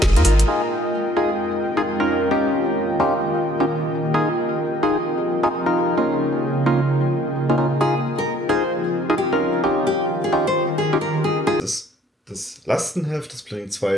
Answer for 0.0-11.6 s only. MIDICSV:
0, 0, Header, 1, 7, 480
1, 0, Start_track
1, 0, Key_signature, -4, "minor"
1, 0, Tempo, 458015
1, 502, Time_signature, 4, 2, 24, 8
1, 12157, End_track
2, 0, Start_track
2, 0, Title_t, "Nylon-string guitar"
2, 0, Program_c, 0, 24
2, 23, Note_on_c, 0, 68, 88
2, 167, Note_off_c, 0, 68, 0
2, 263, Note_on_c, 0, 65, 88
2, 407, Note_off_c, 0, 65, 0
2, 8183, Note_on_c, 0, 68, 87
2, 8372, Note_off_c, 0, 68, 0
2, 8577, Note_on_c, 0, 70, 84
2, 8726, Note_off_c, 0, 70, 0
2, 8902, Note_on_c, 0, 72, 87
2, 9132, Note_off_c, 0, 72, 0
2, 9619, Note_on_c, 0, 67, 85
2, 9810, Note_off_c, 0, 67, 0
2, 10340, Note_on_c, 0, 67, 87
2, 10530, Note_off_c, 0, 67, 0
2, 10731, Note_on_c, 0, 68, 82
2, 10815, Note_off_c, 0, 68, 0
2, 10975, Note_on_c, 0, 72, 89
2, 11125, Note_off_c, 0, 72, 0
2, 11298, Note_on_c, 0, 68, 82
2, 11445, Note_off_c, 0, 68, 0
2, 11540, Note_on_c, 0, 70, 81
2, 11686, Note_off_c, 0, 70, 0
2, 11781, Note_on_c, 0, 68, 83
2, 11927, Note_off_c, 0, 68, 0
2, 12019, Note_on_c, 0, 68, 94
2, 12157, Note_off_c, 0, 68, 0
2, 12157, End_track
3, 0, Start_track
3, 0, Title_t, "Analog synth pad"
3, 0, Program_c, 1, 89
3, 0, Note_on_c, 1, 65, 78
3, 0, Note_on_c, 1, 70, 85
3, 0, Note_on_c, 1, 75, 79
3, 0, Note_on_c, 1, 79, 82
3, 6262, Note_on_c, 1, 49, 84
3, 8171, Note_off_c, 1, 65, 0
3, 8182, Note_off_c, 1, 49, 0
3, 8183, Note_on_c, 1, 65, 76
3, 12021, Note_off_c, 1, 70, 0
3, 12023, Note_off_c, 1, 75, 0
3, 12024, Note_off_c, 1, 79, 0
3, 12157, Note_off_c, 1, 65, 0
3, 12157, End_track
4, 0, Start_track
4, 0, Title_t, "Synth stab"
4, 0, Program_c, 2, 62
4, 175, Note_on_c, 2, 63, 94
4, 175, Note_on_c, 2, 65, 83
4, 175, Note_on_c, 2, 70, 103
4, 241, Note_off_c, 2, 63, 0
4, 241, Note_off_c, 2, 65, 0
4, 241, Note_off_c, 2, 70, 0
4, 262, Note_on_c, 2, 63, 85
4, 262, Note_on_c, 2, 70, 92
4, 263, Note_on_c, 2, 65, 75
4, 355, Note_off_c, 2, 63, 0
4, 355, Note_off_c, 2, 65, 0
4, 355, Note_off_c, 2, 70, 0
4, 502, Note_on_c, 2, 63, 87
4, 502, Note_on_c, 2, 65, 79
4, 502, Note_on_c, 2, 68, 95
4, 650, Note_off_c, 2, 63, 0
4, 650, Note_off_c, 2, 65, 0
4, 650, Note_off_c, 2, 68, 0
4, 1222, Note_on_c, 2, 63, 92
4, 1222, Note_on_c, 2, 65, 84
4, 1222, Note_on_c, 2, 68, 101
4, 1370, Note_off_c, 2, 63, 0
4, 1370, Note_off_c, 2, 65, 0
4, 1370, Note_off_c, 2, 68, 0
4, 1855, Note_on_c, 2, 65, 84
4, 1855, Note_on_c, 2, 68, 104
4, 1856, Note_on_c, 2, 63, 96
4, 1908, Note_off_c, 2, 63, 0
4, 1908, Note_off_c, 2, 65, 0
4, 1908, Note_off_c, 2, 68, 0
4, 2096, Note_on_c, 2, 61, 76
4, 2096, Note_on_c, 2, 63, 68
4, 2096, Note_on_c, 2, 65, 68
4, 2096, Note_on_c, 2, 70, 83
4, 2401, Note_off_c, 2, 61, 0
4, 2401, Note_off_c, 2, 63, 0
4, 2401, Note_off_c, 2, 65, 0
4, 2401, Note_off_c, 2, 70, 0
4, 2422, Note_on_c, 2, 61, 72
4, 2422, Note_on_c, 2, 63, 64
4, 2422, Note_on_c, 2, 65, 66
4, 2422, Note_on_c, 2, 67, 81
4, 3121, Note_off_c, 2, 61, 0
4, 3121, Note_off_c, 2, 63, 0
4, 3121, Note_off_c, 2, 65, 0
4, 3121, Note_off_c, 2, 67, 0
4, 3141, Note_on_c, 2, 61, 93
4, 3141, Note_on_c, 2, 67, 100
4, 3142, Note_on_c, 2, 63, 84
4, 3142, Note_on_c, 2, 65, 84
4, 3290, Note_off_c, 2, 61, 0
4, 3290, Note_off_c, 2, 63, 0
4, 3290, Note_off_c, 2, 65, 0
4, 3290, Note_off_c, 2, 67, 0
4, 3776, Note_on_c, 2, 61, 70
4, 3776, Note_on_c, 2, 63, 65
4, 3776, Note_on_c, 2, 65, 65
4, 3776, Note_on_c, 2, 67, 77
4, 3828, Note_off_c, 2, 61, 0
4, 3828, Note_off_c, 2, 63, 0
4, 3828, Note_off_c, 2, 65, 0
4, 3828, Note_off_c, 2, 67, 0
4, 4342, Note_on_c, 2, 63, 90
4, 4342, Note_on_c, 2, 65, 80
4, 4342, Note_on_c, 2, 68, 97
4, 4490, Note_off_c, 2, 63, 0
4, 4490, Note_off_c, 2, 65, 0
4, 4490, Note_off_c, 2, 68, 0
4, 5061, Note_on_c, 2, 63, 93
4, 5061, Note_on_c, 2, 65, 84
4, 5061, Note_on_c, 2, 68, 102
4, 5210, Note_off_c, 2, 63, 0
4, 5210, Note_off_c, 2, 65, 0
4, 5210, Note_off_c, 2, 68, 0
4, 5694, Note_on_c, 2, 63, 92
4, 5695, Note_on_c, 2, 65, 86
4, 5695, Note_on_c, 2, 68, 106
4, 5747, Note_off_c, 2, 63, 0
4, 5747, Note_off_c, 2, 65, 0
4, 5747, Note_off_c, 2, 68, 0
4, 5935, Note_on_c, 2, 63, 76
4, 5935, Note_on_c, 2, 65, 67
4, 5935, Note_on_c, 2, 70, 82
4, 6241, Note_off_c, 2, 63, 0
4, 6241, Note_off_c, 2, 65, 0
4, 6241, Note_off_c, 2, 70, 0
4, 6262, Note_on_c, 2, 58, 70
4, 6262, Note_on_c, 2, 61, 66
4, 6262, Note_on_c, 2, 63, 66
4, 6263, Note_on_c, 2, 65, 81
4, 6961, Note_off_c, 2, 58, 0
4, 6961, Note_off_c, 2, 61, 0
4, 6961, Note_off_c, 2, 63, 0
4, 6962, Note_off_c, 2, 65, 0
4, 6982, Note_on_c, 2, 58, 90
4, 6982, Note_on_c, 2, 61, 84
4, 6982, Note_on_c, 2, 65, 102
4, 6983, Note_on_c, 2, 63, 83
4, 7130, Note_off_c, 2, 61, 0
4, 7131, Note_off_c, 2, 58, 0
4, 7131, Note_off_c, 2, 63, 0
4, 7131, Note_off_c, 2, 65, 0
4, 7855, Note_on_c, 2, 61, 82
4, 7855, Note_on_c, 2, 63, 82
4, 7856, Note_on_c, 2, 58, 90
4, 7856, Note_on_c, 2, 65, 99
4, 7921, Note_off_c, 2, 58, 0
4, 7921, Note_off_c, 2, 61, 0
4, 7921, Note_off_c, 2, 63, 0
4, 7922, Note_off_c, 2, 65, 0
4, 7941, Note_on_c, 2, 58, 79
4, 7941, Note_on_c, 2, 61, 75
4, 7942, Note_on_c, 2, 63, 73
4, 7942, Note_on_c, 2, 65, 89
4, 8034, Note_off_c, 2, 58, 0
4, 8034, Note_off_c, 2, 61, 0
4, 8035, Note_off_c, 2, 63, 0
4, 8035, Note_off_c, 2, 65, 0
4, 8181, Note_on_c, 2, 63, 89
4, 8181, Note_on_c, 2, 65, 80
4, 8181, Note_on_c, 2, 68, 98
4, 8330, Note_off_c, 2, 63, 0
4, 8330, Note_off_c, 2, 65, 0
4, 8330, Note_off_c, 2, 68, 0
4, 8901, Note_on_c, 2, 63, 93
4, 8901, Note_on_c, 2, 65, 84
4, 8901, Note_on_c, 2, 68, 105
4, 9050, Note_off_c, 2, 63, 0
4, 9050, Note_off_c, 2, 65, 0
4, 9050, Note_off_c, 2, 68, 0
4, 9534, Note_on_c, 2, 63, 95
4, 9534, Note_on_c, 2, 65, 86
4, 9534, Note_on_c, 2, 68, 103
4, 9587, Note_off_c, 2, 63, 0
4, 9587, Note_off_c, 2, 65, 0
4, 9587, Note_off_c, 2, 68, 0
4, 9774, Note_on_c, 2, 61, 76
4, 9774, Note_on_c, 2, 63, 67
4, 9774, Note_on_c, 2, 65, 69
4, 9774, Note_on_c, 2, 70, 81
4, 10081, Note_off_c, 2, 61, 0
4, 10081, Note_off_c, 2, 63, 0
4, 10081, Note_off_c, 2, 65, 0
4, 10081, Note_off_c, 2, 70, 0
4, 10100, Note_on_c, 2, 61, 73
4, 10100, Note_on_c, 2, 63, 67
4, 10100, Note_on_c, 2, 65, 66
4, 10100, Note_on_c, 2, 67, 81
4, 10800, Note_off_c, 2, 61, 0
4, 10800, Note_off_c, 2, 63, 0
4, 10800, Note_off_c, 2, 65, 0
4, 10800, Note_off_c, 2, 67, 0
4, 10821, Note_on_c, 2, 61, 95
4, 10821, Note_on_c, 2, 63, 86
4, 10821, Note_on_c, 2, 65, 85
4, 10821, Note_on_c, 2, 67, 103
4, 10970, Note_off_c, 2, 61, 0
4, 10970, Note_off_c, 2, 63, 0
4, 10970, Note_off_c, 2, 65, 0
4, 10970, Note_off_c, 2, 67, 0
4, 11454, Note_on_c, 2, 61, 73
4, 11454, Note_on_c, 2, 65, 65
4, 11455, Note_on_c, 2, 63, 66
4, 11455, Note_on_c, 2, 67, 78
4, 11507, Note_off_c, 2, 61, 0
4, 11507, Note_off_c, 2, 63, 0
4, 11507, Note_off_c, 2, 65, 0
4, 11507, Note_off_c, 2, 67, 0
4, 12022, Note_on_c, 2, 63, 88
4, 12022, Note_on_c, 2, 65, 80
4, 12022, Note_on_c, 2, 68, 97
4, 12157, Note_off_c, 2, 63, 0
4, 12157, Note_off_c, 2, 65, 0
4, 12157, Note_off_c, 2, 68, 0
4, 12157, End_track
5, 0, Start_track
5, 0, Title_t, "Ambient pad"
5, 0, Program_c, 3, 92
5, 0, Note_on_c, 3, 56, 79
5, 0, Note_on_c, 3, 58, 74
5, 0, Note_on_c, 3, 63, 74
5, 0, Note_on_c, 3, 65, 90
5, 463, Note_off_c, 3, 63, 0
5, 481, Note_off_c, 3, 56, 0
5, 481, Note_off_c, 3, 58, 0
5, 481, Note_off_c, 3, 65, 0
5, 499, Note_on_c, 3, 63, 72
5, 500, Note_on_c, 3, 41, 77
5, 500, Note_on_c, 3, 56, 71
5, 501, Note_on_c, 3, 60, 72
5, 501, Note_on_c, 3, 67, 85
5, 2164, Note_off_c, 3, 41, 0
5, 2164, Note_off_c, 3, 56, 0
5, 2164, Note_off_c, 3, 63, 0
5, 2165, Note_off_c, 3, 60, 0
5, 2165, Note_off_c, 3, 67, 0
5, 2181, Note_on_c, 3, 51, 78
5, 2181, Note_on_c, 3, 65, 73
5, 2182, Note_on_c, 3, 58, 72
5, 2182, Note_on_c, 3, 61, 73
5, 2182, Note_on_c, 3, 67, 86
5, 4320, Note_off_c, 3, 51, 0
5, 4320, Note_off_c, 3, 58, 0
5, 4320, Note_off_c, 3, 61, 0
5, 4320, Note_off_c, 3, 65, 0
5, 4342, Note_on_c, 3, 68, 85
5, 4343, Note_on_c, 3, 60, 72
5, 4343, Note_on_c, 3, 63, 71
5, 4344, Note_on_c, 3, 53, 78
5, 6221, Note_off_c, 3, 67, 0
5, 6243, Note_off_c, 3, 60, 0
5, 6244, Note_off_c, 3, 53, 0
5, 6263, Note_on_c, 3, 58, 72
5, 6263, Note_on_c, 3, 65, 72
5, 6265, Note_on_c, 3, 49, 79
5, 8144, Note_off_c, 3, 63, 0
5, 8144, Note_off_c, 3, 68, 0
5, 8163, Note_off_c, 3, 58, 0
5, 8163, Note_off_c, 3, 65, 0
5, 8164, Note_off_c, 3, 49, 0
5, 8180, Note_on_c, 3, 53, 78
5, 8180, Note_on_c, 3, 60, 71
5, 8180, Note_on_c, 3, 63, 70
5, 8180, Note_on_c, 3, 67, 69
5, 8181, Note_on_c, 3, 68, 87
5, 9844, Note_off_c, 3, 53, 0
5, 9844, Note_off_c, 3, 60, 0
5, 9844, Note_off_c, 3, 63, 0
5, 9845, Note_off_c, 3, 68, 0
5, 9859, Note_on_c, 3, 65, 72
5, 9860, Note_on_c, 3, 61, 72
5, 9860, Note_on_c, 3, 70, 88
5, 9861, Note_on_c, 3, 51, 81
5, 11999, Note_off_c, 3, 61, 0
5, 11999, Note_off_c, 3, 65, 0
5, 11999, Note_off_c, 3, 70, 0
5, 12000, Note_off_c, 3, 51, 0
5, 12157, Note_off_c, 3, 67, 0
5, 12157, End_track
6, 0, Start_track
6, 0, Title_t, "Sub bass"
6, 0, Program_c, 4, 38
6, 22, Note_on_c, 4, 32, 89
6, 174, Note_on_c, 4, 41, 96
6, 190, Note_off_c, 4, 32, 0
6, 241, Note_off_c, 4, 41, 0
6, 261, Note_on_c, 4, 32, 88
6, 461, Note_off_c, 4, 32, 0
6, 12157, End_track
7, 0, Start_track
7, 0, Title_t, "Drums"
7, 20, Note_on_c, 9, 38, 115
7, 22, Note_on_c, 9, 36, 112
7, 125, Note_off_c, 9, 38, 0
7, 126, Note_off_c, 9, 36, 0
7, 173, Note_on_c, 9, 42, 53
7, 260, Note_on_c, 9, 46, 110
7, 277, Note_off_c, 9, 42, 0
7, 364, Note_off_c, 9, 46, 0
7, 414, Note_on_c, 9, 42, 68
7, 518, Note_off_c, 9, 42, 0
7, 12157, End_track
0, 0, End_of_file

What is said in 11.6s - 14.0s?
ist das Lastenheft, das Planning 2